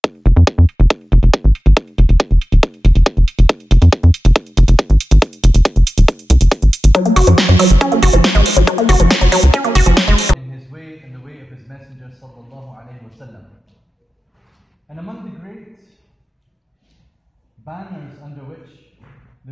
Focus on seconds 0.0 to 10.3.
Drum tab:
HH |--xx--xx-xxx-xxx|-xxx-xxx-xxxxxxx|-xxxxxxxxxxxxxxx|xxxxxxxxxxxxxxxx|
SD |----------------|----------------|----------------|----------------|
BD |o---o---o---o---|o---o---o---o---|o---o---o---o---|o---o---o---o---|

HH |xxoxxxoxxxoxxxox|xxoxxxoxxxoxxxox|
SD |----o-------o---|----o-------o---|
BD |o---o---o---o---|o---o---o---o---|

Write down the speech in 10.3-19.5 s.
in His way and the way of His Messenger sallallahu wasallam. And among the great banners under which the